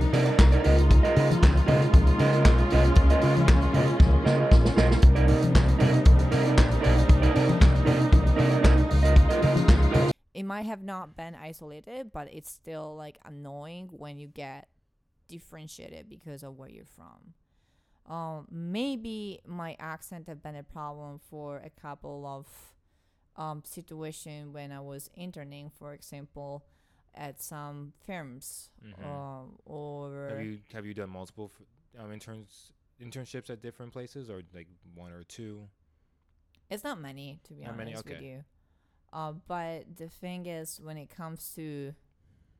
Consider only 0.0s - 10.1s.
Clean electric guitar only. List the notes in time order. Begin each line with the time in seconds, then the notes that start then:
0.01 muted clean electric guitar stroke
0.13 D#4 A#4 D5
0.25 D#4 A#4 D5
0.39 muted clean electric guitar stroke
0.52 D#4 A#4 D5
0.64 F4 A#4 D#5
0.79 muted clean electric guitar stroke
0.90 muted clean electric guitar stroke
1.03 F4 A#4 D#5
1.16 F4 A#4 D#5
1.30 muted clean electric guitar stroke
1.55 muted clean electric guitar stroke
1.66 F4 A#4 D#5
1.83 muted clean electric guitar stroke
1.95 muted clean electric guitar stroke
2.08 muted clean electric guitar stroke
2.19 F4 A#4 D#5
2.34 F4 A#4 D#5
2.59 muted clean electric guitar stroke
2.72 F4 A#4 D#5
2.85 muted clean electric guitar stroke
2.97 muted clean electric guitar stroke
3.10 F4 A#4 D#5
3.23 F4 A#4 D#5
3.36 muted clean electric guitar stroke
3.62 muted clean electric guitar stroke
3.73 F4 A#4 D#5
3.87 muted clean electric guitar stroke
3.99 muted clean electric guitar stroke
4.13 muted clean electric guitar stroke
4.23 F4 A#4 D#5
4.38 F4 A#4 D#5
4.64 muted clean electric guitar stroke
4.76 F4 A#4 D#5
4.90 muted clean electric guitar stroke
5.01 muted clean electric guitar stroke
5.15 D#4 A#4 D5
5.27 D#4 A#4 D5
5.41 muted clean electric guitar stroke
5.68 muted clean electric guitar stroke
5.79 D#4 A#4 D5
5.93 muted clean electric guitar stroke
6.06 muted clean electric guitar stroke
6.19 muted clean electric guitar stroke
6.31 D#4 A#4 D5
6.45 D#4 A#4 D5
6.69 muted clean electric guitar stroke
6.81 D#4 A#4 D5
6.96 muted clean electric guitar stroke
7.08 muted clean electric guitar stroke
7.22 D#4 A#4 D5
7.34 D#4 A#4 D5
7.48 muted clean electric guitar stroke
7.74 muted clean electric guitar stroke
7.85 D#4 A#4 D5
8.00 muted clean electric guitar stroke
8.12 muted clean electric guitar stroke
8.24 muted clean electric guitar stroke
8.36 D#4 A#4 D5
8.50 D#4 A#4 D5
8.62 D#4 A#4 D5
8.76 muted clean electric guitar stroke
8.89 muted clean electric guitar stroke
9.03 F4 A#4 D#5
9.16 muted clean electric guitar stroke
9.29 F4 A#4 D#5
9.41 F4 A#4 D#5
9.55 muted clean electric guitar stroke
9.81 muted clean electric guitar stroke
9.91 F4 A#4 D#5
10.05 muted clean electric guitar stroke